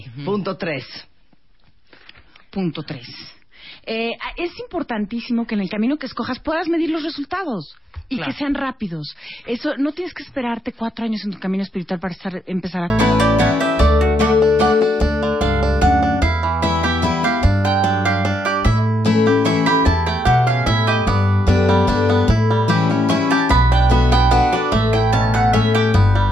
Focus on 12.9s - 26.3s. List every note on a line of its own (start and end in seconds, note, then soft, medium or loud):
12.90 13.46 A1 loud
12.90 13.36 A2 medium
12.90 13.36 E4 medium
12.99 13.37 E3 medium
12.99 13.39 A3 medium
12.99 13.09 B3 loud
12.99 13.38 B3 medium
12.99 13.38 C#4 medium
12.99 13.09 E4 loud
12.99 13.39 E4 medium
12.99 13.19 B4 medium
12.99 13.09 C#5 loud
12.99 13.09 A5 loud
13.20 13.60 G4 medium
13.20 13.39 D5 loud
13.38 13.59 E3 medium
13.38 13.79 A3 medium
13.38 13.49 B3 medium
13.38 13.60 B3 medium
13.38 13.60 C#4 loud
13.38 13.49 E4 medium
13.38 13.58 E4 loud
13.38 13.60 C#5 medium
13.38 13.49 C#5 medium
13.38 13.49 A5 loud
13.59 13.79 C#4 soft
13.59 13.79 E4 medium
13.59 13.80 G4 medium
13.59 13.79 E5 loud
13.79 14.67 D2 medium
13.79 14.18 D3 medium
13.79 14.37 A3 medium
13.79 14.00 D5 medium
14.01 14.13 F#4 medium
14.19 14.58 D3 medium
14.19 14.30 A3 medium
14.19 14.59 A3 medium
14.19 14.59 D4 loud
14.19 14.41 D4 medium
14.19 14.30 F#4 medium
14.19 14.59 F#4 loud
14.19 14.30 D5 loud
14.19 14.30 F#5 loud
14.42 14.60 D4 medium
14.59 14.80 D3 medium
14.59 14.70 A3 medium
14.59 14.81 A3 medium
14.59 14.81 D4 medium
14.59 14.80 D4 medium
14.59 14.70 F#4 loud
14.59 14.79 F#4 medium
14.59 14.70 D5 loud
14.59 14.70 F#5 loud
14.81 15.00 D4 medium
14.81 15.01 D4 soft
14.81 15.00 F#4 medium
15.00 15.30 D2 medium
15.00 15.78 D3 medium
15.00 15.40 D4 medium
15.23 15.78 D3 medium
15.41 15.76 C#2 medium
15.41 15.80 G2 medium
15.41 15.61 D4 medium
15.41 15.79 F5 medium
15.63 15.81 D4 medium
15.81 16.16 D2 medium
15.81 16.20 F#2 medium
15.81 16.01 D4 medium
15.81 16.19 F#5 loud
16.03 16.21 D4 medium
16.22 16.99 E2 medium
16.22 17.09 E2 medium
16.22 16.61 E4 medium
16.22 16.60 F5 medium
16.43 16.99 E3 medium
16.62 16.83 E3 medium
16.62 16.83 G3 medium
16.62 16.83 B3 loud
16.62 17.02 E4 medium
16.62 16.82 E4 loud
16.62 16.82 E5 medium
16.83 17.03 B3 soft
16.83 17.02 E4 medium
16.83 17.23 G4 medium
16.83 17.02 E5 medium
17.02 17.23 E3 medium
17.02 17.24 G3 medium
17.02 17.24 B3 medium
17.02 17.43 E4 medium
17.02 17.22 E4 loud
17.23 17.43 B3 medium
17.23 17.42 E4 medium
17.23 17.44 G4 medium
17.23 17.62 F5 medium
17.43 18.20 G2 medium
17.43 18.30 G2 medium
17.43 17.82 D4 medium
17.65 18.21 D3 medium
17.65 18.02 G5 loud
17.84 18.23 F#3 medium
17.84 18.24 D4 medium
18.05 18.45 G4 medium
18.05 18.43 F5 loud
18.25 18.63 G2 medium
18.25 18.65 D4 medium
18.45 18.65 G4 medium
18.45 18.64 D5 medium
18.64 19.42 A2 medium
18.64 19.52 A2 medium
18.64 19.05 E4 medium
18.64 18.77 E5 medium
19.05 19.25 E3 medium
19.05 19.26 A3 medium
19.05 19.26 C#4 loud
19.05 19.45 E4 medium
19.05 19.25 E4 loud
19.26 19.45 C#4 soft
19.26 19.45 E4 medium
19.26 19.66 G4 medium
19.45 19.66 E3 medium
19.45 19.66 A3 medium
19.45 19.66 C#4 medium
19.45 19.85 E4 medium
19.45 19.65 E4 loud
19.45 19.66 C#6 loud
19.66 19.86 C#4 soft
19.66 19.85 E4 medium
19.66 20.23 G4 medium
19.66 19.85 B5 loud
19.85 20.63 E2 medium
19.85 20.15 E2 medium
19.85 20.43 E4 medium
19.85 20.06 A5 medium
20.06 20.63 A3 medium
20.06 20.25 G5 medium
20.25 20.61 B2 medium
20.25 20.65 B2 medium
20.25 20.83 G4 medium
20.25 20.47 F#5 medium
20.47 21.03 C#4 medium
20.47 20.66 F5 medium
20.66 21.01 A2 medium
20.66 21.05 A2 medium
20.66 21.07 E4 medium
20.66 20.87 E5 medium
20.87 21.07 G4 medium
20.87 21.06 D#5 loud
21.07 21.36 G2 medium
21.07 21.85 G2 medium
21.07 21.65 B3 medium
21.07 22.25 D5 medium
21.47 21.82 F#2 medium
21.47 21.68 D3 medium
21.47 21.68 G3 medium
21.47 21.69 B3 medium
21.47 21.87 D4 medium
21.47 21.67 G4 loud
21.69 22.25 G3 medium
21.69 21.87 B3 medium
21.69 21.87 G4 medium
21.87 22.23 G2 medium
21.87 22.08 D3 medium
21.87 22.09 G3 medium
21.87 22.09 B3 loud
21.87 22.29 D4 medium
21.87 22.07 G4 medium
22.09 22.29 B3 medium
22.09 22.28 G4 medium
22.28 23.06 A2 medium
22.28 23.15 A2 medium
22.28 22.87 E4 medium
22.51 23.06 G3 medium
22.68 22.89 E3 medium
22.68 22.89 G3 medium
22.68 22.90 C#4 medium
22.68 22.88 E4 loud
22.68 23.27 G4 medium
22.89 23.47 C#4 medium
22.89 23.09 C#4 medium
22.89 23.09 E4 medium
23.09 23.30 E3 medium
23.09 23.30 G3 loud
23.09 23.31 C#4 loud
23.09 23.51 E4 medium
23.09 23.29 E4 medium
23.09 23.30 C#6 loud
23.30 23.50 C#4 soft
23.30 23.49 E4 medium
23.30 23.51 G4 medium
23.30 23.50 A5 loud
23.49 24.38 B1 loud
23.49 24.27 B2 medium
23.49 23.90 B3 medium
23.49 23.71 B5 loud
23.72 24.28 D4 medium
23.72 23.91 G5 medium
23.90 24.11 D3 medium
23.90 24.11 B3 medium
23.90 24.11 D4 medium
23.90 24.10 F#4 medium
23.90 24.12 E5 medium
24.11 24.30 B3 medium
24.11 24.31 D4 medium
24.11 24.30 F#4 medium
24.11 24.31 G5 loud
24.31 24.52 D3 medium
24.31 24.72 B3 medium
24.31 24.52 B3 medium
24.31 24.52 D4 loud
24.31 24.51 F#4 loud
24.31 24.52 F#5 medium
24.52 24.72 D4 medium
24.52 24.71 F#4 medium
24.52 24.71 D5 loud
24.72 25.59 A1 medium
24.72 25.49 A2 medium
24.72 25.30 A3 medium
24.72 24.93 E5 medium
24.93 25.50 E4 medium
24.93 25.12 G5 medium
25.13 25.52 B2 medium
25.13 25.53 C#4 medium
25.13 25.33 A5 loud
25.34 25.90 A3 medium
25.34 25.53 F#5 loud
25.53 25.92 A2 medium
25.53 25.94 C#4 medium
25.53 25.74 E5 medium
25.75 25.94 G4 medium
25.75 26.31 G5 loud
25.94 26.31 G1 loud
25.94 26.31 G2 medium
25.94 26.31 B3 medium
26.15 26.31 G3 medium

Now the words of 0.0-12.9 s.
punto tres. Punto tres. Eh, es importantísimo que en el camino que escojas puedas medir los resultados y Claro. que sean rápidos. Eso no tienes que esperarte cuatro años en tu camino espiritual para estar- empezar a